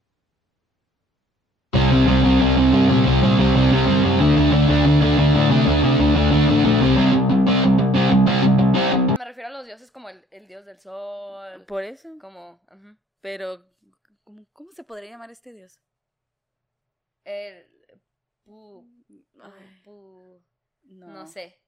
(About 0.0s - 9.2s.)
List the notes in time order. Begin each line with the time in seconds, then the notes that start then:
1.74 C2 C3 G3 C4
1.90 C2 C3 G3 C4
2.06 C2 C3 G3 C4
2.24 C2 C3 G3 C4
2.40 C2 C3 G3 C4
2.56 C2 C3 G3 C4
2.73 G2 C3 G3 C4
2.89 A#2 C3 G3 C4
3.05 C2 C3 G3 C4
3.23 A#2 C3 G3 C4
3.38 C2 C3 G3 C4
3.55 C2 C3 G3 C4
3.71 C2 C3 G3 C4
3.87 G1 C3 G3 C4
4.04 F#2 C3 G3 C4
4.20 D2 D3 A3 D4
4.35 D2 D3 A3 D4
4.51 D2 D3 A3 D4
4.68 D2 D3 A3 D4
4.85 D2 D3 A3 D4
5.01 D2 D3 A3 D4
5.18 D2 D3 A3 D4
5.35 A2 D3 A3 D4
5.50 C3 D3 A3 D4
5.66 D2 D3 A3 D4
5.82 C3 D3 A3 D4
5.99 D2 D3 A3 D4
6.15 D2 D3 A3 D4
6.32 D2 D3 A3 D4
6.49 A1 D3 A3 D4
6.65 A#1 D3 A3 D4
6.81 C2 C3 G3 C4
6.96 C3 G3 C4
7.12 C3 G3
7.29 C3 G3
7.47 C3 G3 C4
7.64 C3 G3
7.79 C3 G3
7.94 C3 G3 C4
8.10 C3 G3
8.26 C3 G3 C4
8.42 C3 G3
8.59 C3 G3
8.74 C3 G3 C4
8.92 C3 G3
9.09 C3 G3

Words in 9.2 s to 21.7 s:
me refiero a los dioses como el, el dios del sol, Por eso. como... Pero, ¿cómo, cómo se podría llamar este dios? El... pu- Ay, pu- no. no sé.